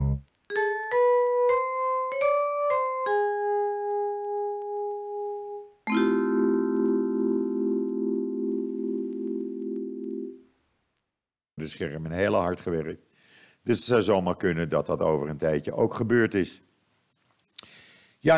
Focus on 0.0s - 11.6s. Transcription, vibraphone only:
0.50 0.55 G#4 medium
0.56 0.92 A4 medium
0.56 0.89 A5 medium
0.91 1.51 B4 medium
0.91 1.46 B5 medium
1.49 2.14 C5 medium
1.49 2.08 C6 medium
2.12 2.20 C#5 medium
2.21 2.72 D5 medium
2.21 2.67 D6 medium
2.70 3.03 C5 medium
2.70 3.03 C6 medium
3.06 5.52 G#4 medium
3.06 5.52 G#5 medium
5.87 10.21 A3 medium
5.87 10.22 C4 medium
5.92 10.23 E4 medium
5.92 10.25 F4 medium
5.97 10.26 G4 medium

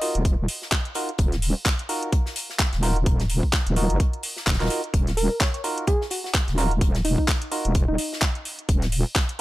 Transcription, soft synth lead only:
0.00 0.15 D#5 medium
5.17 5.39 A#4 medium
5.41 5.49 C#5 medium
5.54 5.60 C#5 medium
5.87 6.03 G#4 medium
6.11 6.19 F#4 medium
6.24 6.31 F#4 medium
7.05 7.13 D#4 medium
7.18 7.24 D#4 medium
7.88 8.22 D#4 medium

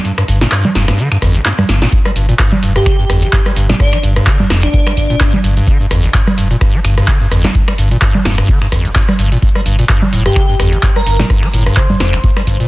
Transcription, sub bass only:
0.28 0.45 G1 loud
0.75 0.92 F1 medium
1.22 1.38 G1 loud
1.69 1.85 G1 medium
2.16 2.32 G1 loud
2.63 2.79 F1 medium
3.10 3.26 G1 loud
3.56 3.73 G1 medium
4.03 4.20 G1 loud
4.50 4.67 F1 medium
4.97 5.13 G1 loud
5.44 5.60 G1 medium
5.91 6.07 G1 loud
6.38 6.54 F1 medium
6.85 7.01 G1 loud
7.31 7.48 G1 medium
7.78 7.95 G1 loud
8.25 8.42 F1 medium
8.72 8.89 G1 medium
9.19 9.35 G1 medium
9.66 9.82 G1 loud
10.13 10.29 F1 medium
10.60 10.76 G1 loud
11.07 11.23 G1 medium
11.53 11.70 G1 loud
12.00 12.17 F1 medium
12.47 12.64 G1 loud

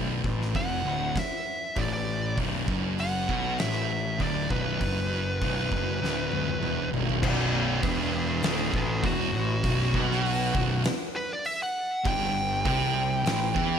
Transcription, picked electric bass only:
0.00 0.21 B0 medium
0.25 0.53 A1 medium
0.55 0.83 F1 medium
0.84 1.13 D1 medium
1.76 2.33 A1 medium
2.38 2.66 B0 loud
2.68 3.25 F#1 loud
3.29 3.57 B1 medium
3.60 4.16 A1 medium
4.20 4.48 D1 medium
4.50 4.78 B0 medium
4.81 5.37 F#1 loud
5.42 5.70 B0 loud
5.72 6.00 F#1 medium
6.01 6.58 D1 medium
6.61 6.90 E1 medium
6.91 7.20 B0 medium
7.23 7.79 B0 loud
7.83 8.39 E1 loud
8.43 8.71 D1 medium
8.74 9.02 A1 loud
9.04 9.32 E1 loud
9.35 9.63 A1 medium
9.64 9.92 B0 loud
9.95 10.51 B1 loud
10.56 10.83 B0 loud
12.06 12.62 G1 loud
12.66 13.22 C2 medium
13.24 13.53 A1 loud
13.56 13.79 E2 loud

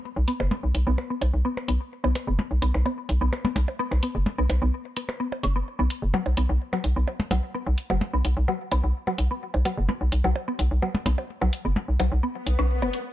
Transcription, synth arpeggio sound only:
0.28 0.32 B3 loud
0.51 0.55 B3 medium
0.87 0.90 B3 loud
1.10 1.14 B3 medium
1.45 1.49 B3 loud
1.68 1.72 B3 medium
2.04 2.07 B3 loud
2.27 2.31 B3 medium
2.62 2.66 B3 loud
2.85 2.89 B3 medium
3.21 3.25 B3 loud
3.45 3.48 B3 medium
3.79 3.83 B3 loud
4.03 4.07 B3 medium
4.38 4.42 B3 loud
4.62 4.65 B3 medium
4.97 5.00 B3 medium
5.20 5.26 B3 medium
5.43 5.47 C#4 medium
5.56 5.59 B3 medium
5.79 5.83 B3 medium
6.14 6.19 F#3 loud
6.37 6.41 B3 medium
6.73 6.78 F#3 loud
6.96 7.00 B3 medium
7.31 7.37 F#3 loud
7.54 7.58 B3 medium
7.90 7.95 F#3 medium
8.13 8.17 B3 medium
8.48 8.54 F#3 loud
8.72 8.75 B3 medium
9.07 9.12 F#3 loud
9.31 9.34 B3 medium
9.65 9.71 F#3 loud
9.89 9.93 B3 medium
10.24 10.30 F#3 loud
10.48 10.51 B3 medium
10.83 10.88 F#3 loud
11.06 11.10 B3 medium
11.42 11.47 F#3 loud
11.65 11.68 B3 medium
12.00 12.05 F#3 loud
12.23 12.27 B3 medium
12.59 12.61 C#4 medium
12.82 12.84 B3 medium

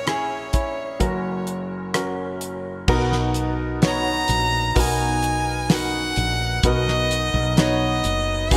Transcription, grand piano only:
0.00 0.97 A#1 medium
0.00 0.97 A#2 medium
0.00 0.06 C#4 medium
0.00 0.07 E4 medium
0.00 1.00 A#4 medium
0.06 0.51 C#4 medium
0.06 0.51 E4 medium
0.06 0.52 G#4 medium
0.53 0.98 C#4 medium
0.53 0.98 E4 medium
0.53 0.99 C#5 medium
0.99 2.84 F#1 medium
0.99 2.84 F#2 medium
0.99 1.89 C#4 medium
0.99 1.90 F#4 medium
0.99 1.90 A#4 medium
1.94 2.83 C#4 medium
1.94 2.84 F#4 medium
1.94 2.84 A#4 medium
2.88 4.25 B2 medium
2.88 3.77 B3 medium
2.88 3.78 D#4 medium
2.88 3.78 F#4 medium
2.88 3.78 A#4 loud
3.82 4.71 B3 medium
3.82 4.71 D#4 medium
3.82 4.72 F#4 medium
3.82 4.72 C#5 medium
4.75 5.65 B3 medium
4.75 5.65 D#4 medium
4.75 5.65 F#4 medium
4.75 5.65 A#4 medium
5.69 6.59 B3 medium
5.69 6.59 D#4 soft
5.69 6.59 F#4 medium
5.69 6.59 A#4 medium
6.64 8.01 B2 medium
6.64 7.53 B3 medium
6.64 7.53 D#4 medium
6.64 7.53 F#4 medium
6.64 7.54 A#4 medium
7.57 8.46 B3 medium
7.57 8.47 D#4 medium
7.57 8.47 F#4 medium
7.57 8.47 C#5 medium
8.51 8.57 B3 medium
8.51 8.57 D#4 medium
8.51 8.57 F#4 medium
8.51 8.57 G#4 medium

